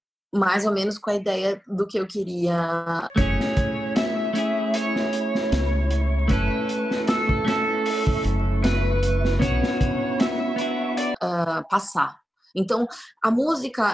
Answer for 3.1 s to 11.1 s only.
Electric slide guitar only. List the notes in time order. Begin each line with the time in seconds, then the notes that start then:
3.19 C#5
3.96 E5
4.75 C#5
6.31 B4
7.09 A4
7.48 A4
8.64 B4
9.42 C#5
10.20 E5
10.98 D5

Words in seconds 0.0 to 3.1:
mais ou menos com a ideia do que eu queria